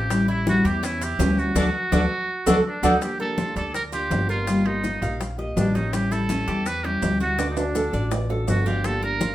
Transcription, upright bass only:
Already playing: A1
0.64 E2
1.19 D2
1.55 D2
1.92 D2
2.46 D2
2.83 D2
3.56 D2
4.10 G1
5.02 A#1
5.56 A1
6.47 E2
7.02 D2
7.93 A1
8.48 G1

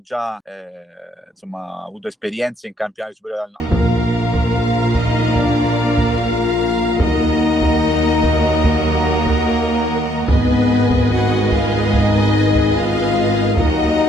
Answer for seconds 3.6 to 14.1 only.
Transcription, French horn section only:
3.73 A#3
4.54 F4
4.94 D#4
5.36 D4
6.18 F4
7.02 D#4
8.64 A#3
10.29 B3
11.11 F#4
11.52 F4
11.93 D#4
12.75 F4
13.59 D#4

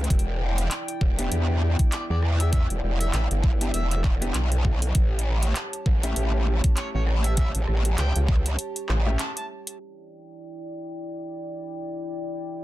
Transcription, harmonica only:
1.92 D5
2.10 D5
2.40 E5
2.53 E5
3.01 E5
3.14 E5
3.75 E5
3.91 E5
6.77 C#5
6.95 C#5
7.25 E5
7.38 E5
7.99 G5
9.20 A5
9.37 A5

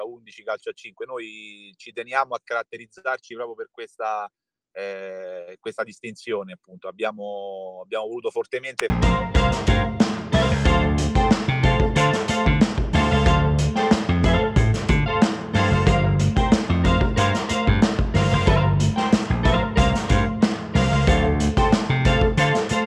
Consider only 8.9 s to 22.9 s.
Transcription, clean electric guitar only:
9.02 A#4 C5 F5
9.19 muted clean electric guitar stroke
9.34 A#4 C5 F5
9.52 muted clean electric guitar stroke
9.67 A#4 C5 F5
9.84 muted clean electric guitar stroke
10.00 muted clean electric guitar stroke
10.17 muted clean electric guitar stroke
10.32 A#4 C5 F5
10.50 muted clean electric guitar stroke
10.65 A4 C5 F5
10.83 muted clean electric guitar stroke
10.98 muted clean electric guitar stroke
11.16 A4 C5 G5
11.31 muted clean electric guitar stroke
11.48 muted clean electric guitar stroke
11.63 A4 C5 F5
11.81 muted clean electric guitar stroke
11.95 A4 C5 F5
12.13 muted clean electric guitar stroke
12.28 A4 C5 F5
12.46 muted clean electric guitar stroke
12.61 muted clean electric guitar stroke
12.79 muted clean electric guitar stroke
12.93 A4 C5 F5
13.11 A4 C5 F5
13.26 A4 C5 F5
13.43 muted clean electric guitar stroke
13.59 muted clean electric guitar stroke
13.76 A4 C5 G5
13.92 muted clean electric guitar stroke
14.09 muted clean electric guitar stroke
14.24 A4 C5 F5
14.42 muted clean electric guitar stroke
14.57 muted clean electric guitar stroke
14.74 muted clean electric guitar stroke
15.06 A4 C5 F5
15.22 muted clean electric guitar stroke
15.39 muted clean electric guitar stroke
15.54 A4 C5 F5
15.71 A4 C5 F5
15.86 A#4 C5 F5
16.05 muted clean electric guitar stroke
16.19 muted clean electric guitar stroke
16.36 A#4 C5 G5
16.52 muted clean electric guitar stroke
16.69 muted clean electric guitar stroke
16.84 A#4 C5 F5
17.02 muted clean electric guitar stroke
17.16 A#4 C5 F5
17.33 muted clean electric guitar stroke
17.49 A#4 C5 F5
17.67 muted clean electric guitar stroke
17.82 muted clean electric guitar stroke
17.99 muted clean electric guitar stroke
18.14 A#4 C5 F5
18.31 A#4 C5 F5
18.46 A#4 C5 F5
18.64 muted clean electric guitar stroke
18.79 muted clean electric guitar stroke
18.96 A#4 C5 G5
19.12 muted clean electric guitar stroke
19.29 muted clean electric guitar stroke
19.43 A#4 C5 F5
19.61 muted clean electric guitar stroke
19.76 A#4 C5 F5
19.93 muted clean electric guitar stroke
20.08 A#4 C5 F5
20.25 muted clean electric guitar stroke
20.41 muted clean electric guitar stroke
20.59 muted clean electric guitar stroke
20.74 A#4 C5 F5
20.92 A#4 C5 F5
21.07 A4 C5 F5
21.24 muted clean electric guitar stroke
21.40 muted clean electric guitar stroke
21.57 A4 C5 G5
21.73 muted clean electric guitar stroke
21.90 muted clean electric guitar stroke
22.05 A4 C5 F5
22.23 muted clean electric guitar stroke
22.38 A4 C5 F5
22.55 muted clean electric guitar stroke
22.70 A4 C5 F5

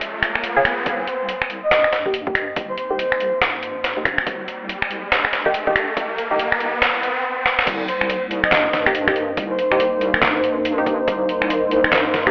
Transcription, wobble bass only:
0.86 C2
1.71 G2
2.56 C2
3.41 G2
4.27 C2
5.12 G2
5.97 C2
6.82 C2
7.67 C2
8.52 G2
9.37 C2
10.22 G2
11.08 C2
11.92 G2

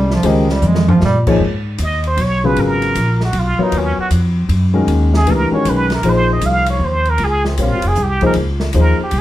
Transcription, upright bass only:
Already playing: C2
0.23 C#2
0.62 F2
1.02 A#2
1.40 G#2
1.79 D#2
2.17 B1
2.56 G#1
2.95 A#1
3.33 B1
3.58 muted upright bass stroke
3.72 D#2
3.97 muted upright bass stroke
4.11 F2
4.49 F#2
4.87 D#2
5.26 C#2
5.51 muted upright bass stroke
5.65 B1
6.02 A#1
6.41 C2
6.79 D#2
7.18 C#2
7.57 A#1
7.71 G#1
7.84 F1
7.97 C2
8.35 C#2
8.74 D#2
8.99 muted upright bass stroke
9.12 C2

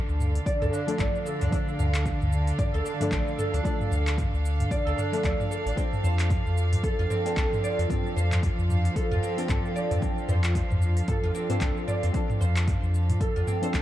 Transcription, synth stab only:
Already playing: F3 A3 D4 A4
0.87 F3 A3 D4 A4
0.98 F3 A3 D4 A4
1.50 F3 A3 D4
1.54 A4
3.00 F3 A3 D4 A4
3.11 F3 A3 D4 A4
3.63 F3 A3 D4
3.67 A4
5.12 F3 A3 D4 A4
5.23 F3 A3 D4 A4
5.75 F3 C4 D4 A4
7.25 F3 C4 D4 A4
7.36 F3 C4 D4 A4
7.88 F3 C4 D4
7.92 A4
9.37 F3 C4 D4 A4
9.48 F3 C4 D4 A4
10.00 F3 C4 D4
10.04 A4
11.49 F3 C4 D4 A4
11.60 F3 C4 D4 A4
12.13 F3 C4 D4 A4
13.62 F3 C4 D4 A4
13.73 F3 C4 D4 A4

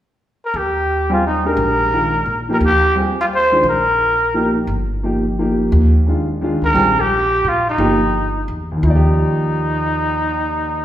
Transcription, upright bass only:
0.54 D#2
1.57 A#1
2.26 A#2
2.60 D#2
3.63 A#1
4.67 G1
5.72 D#2
6.62 D2
6.75 A#1
7.44 A#2
7.78 G1
8.48 E2
8.83 D#2

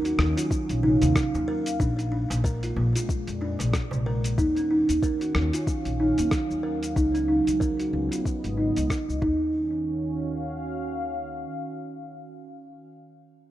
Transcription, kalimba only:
0.05 F#4
0.37 F4
0.83 D#4
1.48 A#4
1.80 D4
1.98 D4
2.12 D4
2.44 A#4
2.63 F4
2.95 F4
3.41 D4
4.06 A#4
4.38 D#4
4.57 C#4
4.71 D#4
5.03 A#4
5.21 F#4
5.54 F4
6.00 D#4
6.63 A#4
6.96 D#4
7.14 C#4
7.28 D#4
7.60 A#4
7.79 F#4
8.11 F4
8.57 D#4
9.21 D#4

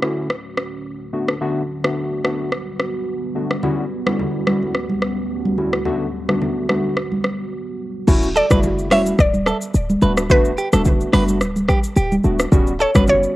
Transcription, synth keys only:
0.02 D3 A3 C#4 E4 F#4
1.13 D3 A3 B3 D4 F#4
1.41 D3 A3 B3 D4 F#4
1.84 D3 A3 B3 D4 F#4
2.24 D3 A3 B3 D4 F#4
3.35 D3 A3 B3 D4 F#4
3.63 D3 G3 B3 C#4 E4 F#4
4.06 D3 G3 B3 C#4 E4 F#4
4.46 D3 G3 B3 C#4 E4 F#4
5.58 D3 G3 B3 C#4 E4 F#4
5.85 D3 A3 B3 D4 F#4
6.28 D3 A3 B3 D4 F#4
6.69 D3 A3 B3 D4 F#4
8.08 A3 C#4 E4 F#4
8.51 C#3 A3 E4 F#4
8.91 A3 C#4 E4 F#4
10.02 A3 B3 D4 F#4
10.30 A3 B3 D4 F#4
10.73 A3 B3 D4 F#4
11.13 A3 B3 D4 F#4
12.24 A3 B3 D4 F#4
12.52 G3 B3 C#4 F#4
12.95 G3 B3 C#4 F#4

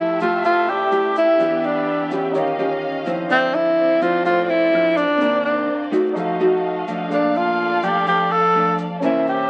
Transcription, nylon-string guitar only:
Already playing: F3
0.21 A3 E4 G4
0.44 C3
0.91 A3 E4 G4
1.39 E3 B3 D4 G4
2.11 C#4 F4 G4
2.35 D#3
2.59 C#4 F4 G4
3.06 F3 C4 E4
3.30 D3
4.01 F3 C4 E4
4.25 A2
4.72 F3 C4 E4
5.20 C3 D#3 A#3 D4
5.91 A3 D#4 F#4
6.15 F3
6.40 A3 D#4 F#4
6.87 F3 A3 D4
7.11 A#2
7.82 F3 A3 D4
8.06 F2
8.55 F3 A3 D4
9.02 C3 E3 A#3 C#4

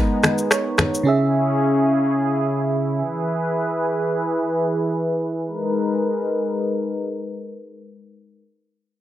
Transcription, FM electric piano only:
Already playing: G#3 D#4 A#4 B4
0.51 C#5
1.03 C#3 C#4 G#4
1.08 E5

